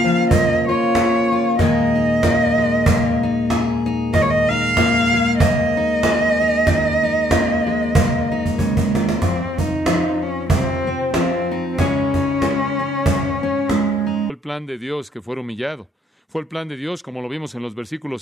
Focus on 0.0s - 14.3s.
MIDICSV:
0, 0, Header, 1, 5, 480
1, 0, Start_track
1, 0, Tempo, 637620
1, 1192, Time_signature, 4, 2, 24, 8
1, 10764, End_track
2, 0, Start_track
2, 0, Title_t, "Cello"
2, 0, Program_c, 0, 42
2, 0, Note_on_c, 0, 77, 90
2, 204, Note_off_c, 0, 77, 0
2, 233, Note_on_c, 0, 75, 89
2, 485, Note_off_c, 0, 75, 0
2, 513, Note_on_c, 0, 73, 82
2, 1166, Note_off_c, 0, 73, 0
2, 1200, Note_on_c, 0, 75, 84
2, 2605, Note_off_c, 0, 75, 0
2, 3113, Note_on_c, 0, 75, 90
2, 3175, Note_on_c, 0, 73, 78
2, 3186, Note_off_c, 0, 75, 0
2, 3238, Note_on_c, 0, 75, 96
2, 3249, Note_off_c, 0, 73, 0
2, 3380, Note_on_c, 0, 77, 99
2, 3391, Note_off_c, 0, 75, 0
2, 4051, Note_off_c, 0, 77, 0
2, 4056, Note_on_c, 0, 75, 92
2, 6431, Note_off_c, 0, 75, 0
2, 6466, Note_on_c, 0, 56, 73
2, 6917, Note_off_c, 0, 56, 0
2, 6938, Note_on_c, 0, 60, 73
2, 7219, Note_on_c, 0, 63, 69
2, 7230, Note_off_c, 0, 60, 0
2, 7697, Note_on_c, 0, 61, 65
2, 7708, Note_off_c, 0, 63, 0
2, 7902, Note_off_c, 0, 61, 0
2, 7906, Note_on_c, 0, 60, 79
2, 8358, Note_off_c, 0, 60, 0
2, 8388, Note_on_c, 0, 60, 67
2, 8793, Note_off_c, 0, 60, 0
2, 8825, Note_on_c, 0, 60, 59
2, 8883, Note_on_c, 0, 61, 85
2, 8894, Note_off_c, 0, 60, 0
2, 10327, Note_on_c, 0, 56, 71
2, 10338, Note_off_c, 0, 61, 0
2, 10764, Note_off_c, 0, 56, 0
2, 10764, End_track
3, 0, Start_track
3, 0, Title_t, "Steel-string acoustic guitar"
3, 0, Program_c, 1, 25
3, 0, Note_on_c, 1, 58, 56
3, 0, Note_on_c, 1, 65, 49
3, 0, Note_on_c, 1, 68, 60
3, 32, Note_on_c, 1, 53, 53
3, 246, Note_off_c, 1, 58, 0
3, 249, Note_on_c, 1, 58, 53
3, 507, Note_off_c, 1, 65, 0
3, 519, Note_on_c, 1, 65, 57
3, 724, Note_off_c, 1, 68, 0
3, 728, Note_on_c, 1, 68, 54
3, 985, Note_off_c, 1, 65, 0
3, 994, Note_on_c, 1, 65, 56
3, 1172, Note_off_c, 1, 65, 0
3, 1194, Note_on_c, 1, 51, 65
3, 1196, Note_off_c, 1, 53, 0
3, 1203, Note_on_c, 1, 56, 57
3, 1204, Note_off_c, 1, 58, 0
3, 1207, Note_on_c, 1, 58, 58
3, 1213, Note_on_c, 1, 63, 58
3, 1214, Note_off_c, 1, 68, 0
3, 1217, Note_on_c, 1, 68, 65
3, 1467, Note_off_c, 1, 63, 0
3, 1470, Note_on_c, 1, 63, 50
3, 1680, Note_off_c, 1, 58, 0
3, 1683, Note_on_c, 1, 58, 60
3, 1938, Note_off_c, 1, 56, 0
3, 1941, Note_on_c, 1, 56, 59
3, 2161, Note_off_c, 1, 58, 0
3, 2164, Note_on_c, 1, 58, 60
3, 2431, Note_off_c, 1, 63, 0
3, 2434, Note_on_c, 1, 63, 55
3, 2636, Note_off_c, 1, 68, 0
3, 2639, Note_on_c, 1, 68, 60
3, 2903, Note_off_c, 1, 63, 0
3, 2906, Note_on_c, 1, 63, 64
3, 3110, Note_off_c, 1, 51, 0
3, 3113, Note_on_c, 1, 51, 69
3, 3388, Note_off_c, 1, 63, 0
3, 3391, Note_on_c, 1, 63, 53
3, 3586, Note_off_c, 1, 58, 0
3, 3589, Note_on_c, 1, 58, 62
3, 3612, Note_off_c, 1, 56, 0
3, 3612, Note_off_c, 1, 68, 0
3, 3863, Note_on_c, 1, 56, 62
3, 4074, Note_off_c, 1, 58, 0
3, 4077, Note_on_c, 1, 58, 55
3, 4341, Note_off_c, 1, 63, 0
3, 4344, Note_on_c, 1, 63, 57
3, 4549, Note_on_c, 1, 68, 66
3, 4824, Note_off_c, 1, 63, 0
3, 4827, Note_on_c, 1, 63, 63
3, 5005, Note_off_c, 1, 51, 0
3, 5025, Note_on_c, 1, 51, 71
3, 5291, Note_off_c, 1, 63, 0
3, 5294, Note_on_c, 1, 63, 57
3, 5499, Note_off_c, 1, 58, 0
3, 5508, Note_on_c, 1, 58, 60
3, 5531, Note_off_c, 1, 56, 0
3, 5531, Note_off_c, 1, 68, 0
3, 5771, Note_on_c, 1, 56, 61
3, 5978, Note_off_c, 1, 58, 0
3, 5987, Note_on_c, 1, 58, 56
3, 6251, Note_off_c, 1, 63, 0
3, 6260, Note_on_c, 1, 63, 53
3, 6458, Note_off_c, 1, 51, 0
3, 6461, Note_on_c, 1, 49, 59
3, 6737, Note_off_c, 1, 49, 0
3, 6743, Note_on_c, 1, 51, 62
3, 6919, Note_off_c, 1, 56, 0
3, 6923, Note_off_c, 1, 63, 0
3, 6945, Note_on_c, 1, 41, 62
3, 6948, Note_off_c, 1, 58, 0
3, 6950, Note_off_c, 1, 51, 0
3, 7220, Note_on_c, 1, 63, 44
3, 7426, Note_on_c, 1, 53, 54
3, 7908, Note_on_c, 1, 48, 51
3, 8183, Note_on_c, 1, 60, 46
3, 8377, Note_off_c, 1, 53, 0
3, 8386, Note_on_c, 1, 53, 50
3, 8389, Note_off_c, 1, 48, 0
3, 8665, Note_off_c, 1, 63, 0
3, 8668, Note_on_c, 1, 63, 54
3, 8846, Note_off_c, 1, 60, 0
3, 8868, Note_off_c, 1, 41, 0
3, 8868, Note_off_c, 1, 53, 0
3, 8871, Note_on_c, 1, 49, 63
3, 8877, Note_on_c, 1, 56, 51
3, 8884, Note_on_c, 1, 61, 55
3, 8888, Note_off_c, 1, 63, 0
3, 8891, Note_on_c, 1, 63, 51
3, 8894, Note_on_c, 1, 68, 57
3, 9148, Note_off_c, 1, 63, 0
3, 9151, Note_on_c, 1, 63, 45
3, 9340, Note_off_c, 1, 56, 0
3, 9349, Note_on_c, 1, 56, 53
3, 9621, Note_off_c, 1, 61, 0
3, 9630, Note_on_c, 1, 61, 50
3, 9832, Note_off_c, 1, 49, 0
3, 9837, Note_on_c, 1, 44, 54
3, 10102, Note_off_c, 1, 61, 0
3, 10111, Note_on_c, 1, 61, 51
3, 10304, Note_off_c, 1, 56, 0
3, 10313, Note_on_c, 1, 56, 51
3, 10585, Note_off_c, 1, 63, 0
3, 10588, Note_on_c, 1, 63, 52
3, 10764, Note_off_c, 1, 44, 0
3, 10764, Note_off_c, 1, 56, 0
3, 10764, Note_off_c, 1, 61, 0
3, 10764, Note_off_c, 1, 63, 0
3, 10764, Note_off_c, 1, 68, 0
3, 10764, End_track
4, 0, Start_track
4, 0, Title_t, "Tonewheel organ"
4, 0, Program_c, 2, 16
4, 0, Note_on_c, 2, 49, 62
4, 0, Note_on_c, 2, 58, 59
4, 0, Note_on_c, 2, 65, 72
4, 1173, Note_off_c, 2, 49, 0
4, 1174, Note_off_c, 2, 65, 0
4, 1176, Note_off_c, 2, 58, 0
4, 1195, Note_on_c, 2, 39, 68
4, 1195, Note_on_c, 2, 46, 58
4, 1196, Note_on_c, 2, 56, 70
4, 4043, Note_off_c, 2, 46, 0
4, 4072, Note_on_c, 2, 60, 57
4, 6920, Note_off_c, 2, 39, 0
4, 6921, Note_off_c, 2, 56, 0
4, 6921, Note_off_c, 2, 60, 0
4, 10764, End_track
5, 0, Start_track
5, 0, Title_t, "Cajon"
5, 132, Note_on_c, 9, 38, 22
5, 207, Note_off_c, 9, 38, 0
5, 233, Note_on_c, 9, 36, 85
5, 309, Note_off_c, 9, 36, 0
5, 715, Note_on_c, 9, 38, 81
5, 791, Note_off_c, 9, 38, 0
5, 1198, Note_on_c, 9, 36, 74
5, 1198, Note_on_c, 9, 38, 22
5, 1273, Note_off_c, 9, 36, 0
5, 1273, Note_off_c, 9, 38, 0
5, 1472, Note_on_c, 9, 38, 24
5, 1548, Note_off_c, 9, 38, 0
5, 1679, Note_on_c, 9, 36, 61
5, 1679, Note_on_c, 9, 38, 74
5, 1754, Note_off_c, 9, 36, 0
5, 1754, Note_off_c, 9, 38, 0
5, 2055, Note_on_c, 9, 38, 22
5, 2130, Note_off_c, 9, 38, 0
5, 2155, Note_on_c, 9, 36, 88
5, 2230, Note_off_c, 9, 36, 0
5, 2636, Note_on_c, 9, 38, 73
5, 2712, Note_off_c, 9, 38, 0
5, 3114, Note_on_c, 9, 36, 78
5, 3114, Note_on_c, 9, 38, 23
5, 3189, Note_off_c, 9, 36, 0
5, 3189, Note_off_c, 9, 38, 0
5, 3384, Note_on_c, 9, 38, 24
5, 3459, Note_off_c, 9, 38, 0
5, 3590, Note_on_c, 9, 36, 61
5, 3590, Note_on_c, 9, 38, 84
5, 3665, Note_off_c, 9, 36, 0
5, 3665, Note_off_c, 9, 38, 0
5, 3969, Note_on_c, 9, 38, 22
5, 4044, Note_off_c, 9, 38, 0
5, 4067, Note_on_c, 9, 36, 85
5, 4143, Note_off_c, 9, 36, 0
5, 4542, Note_on_c, 9, 38, 90
5, 4617, Note_off_c, 9, 38, 0
5, 5020, Note_on_c, 9, 36, 91
5, 5020, Note_on_c, 9, 38, 26
5, 5096, Note_off_c, 9, 36, 0
5, 5096, Note_off_c, 9, 38, 0
5, 5300, Note_on_c, 9, 38, 27
5, 5375, Note_off_c, 9, 38, 0
5, 5503, Note_on_c, 9, 36, 63
5, 5503, Note_on_c, 9, 38, 91
5, 5578, Note_off_c, 9, 36, 0
5, 5578, Note_off_c, 9, 38, 0
5, 5882, Note_on_c, 9, 38, 26
5, 5958, Note_off_c, 9, 38, 0
5, 5986, Note_on_c, 9, 36, 92
5, 6062, Note_off_c, 9, 36, 0
5, 6258, Note_on_c, 9, 38, 28
5, 6334, Note_off_c, 9, 38, 0
5, 6365, Note_on_c, 9, 36, 48
5, 6440, Note_off_c, 9, 36, 0
5, 6466, Note_on_c, 9, 36, 57
5, 6541, Note_off_c, 9, 36, 0
5, 6601, Note_on_c, 9, 36, 67
5, 6677, Note_off_c, 9, 36, 0
5, 6738, Note_on_c, 9, 38, 69
5, 6813, Note_off_c, 9, 38, 0
5, 6840, Note_on_c, 9, 38, 73
5, 6915, Note_off_c, 9, 38, 0
5, 6939, Note_on_c, 9, 36, 80
5, 6939, Note_on_c, 9, 38, 25
5, 7015, Note_off_c, 9, 36, 0
5, 7015, Note_off_c, 9, 38, 0
5, 7215, Note_on_c, 9, 36, 66
5, 7290, Note_off_c, 9, 36, 0
5, 7424, Note_on_c, 9, 38, 90
5, 7499, Note_off_c, 9, 38, 0
5, 7903, Note_on_c, 9, 36, 85
5, 7978, Note_off_c, 9, 36, 0
5, 8385, Note_on_c, 9, 38, 79
5, 8460, Note_off_c, 9, 38, 0
5, 8872, Note_on_c, 9, 36, 82
5, 8872, Note_on_c, 9, 38, 24
5, 8947, Note_off_c, 9, 36, 0
5, 8947, Note_off_c, 9, 38, 0
5, 9140, Note_on_c, 9, 36, 59
5, 9140, Note_on_c, 9, 38, 24
5, 9215, Note_off_c, 9, 36, 0
5, 9215, Note_off_c, 9, 38, 0
5, 9348, Note_on_c, 9, 38, 73
5, 9423, Note_off_c, 9, 38, 0
5, 9830, Note_on_c, 9, 36, 82
5, 9906, Note_off_c, 9, 36, 0
5, 10309, Note_on_c, 9, 38, 75
5, 10385, Note_off_c, 9, 38, 0
5, 10764, End_track
0, 0, End_of_file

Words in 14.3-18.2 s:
el plan de Dios que fuera humillado. Fue el plan de Dios, como lo vimos en los versículos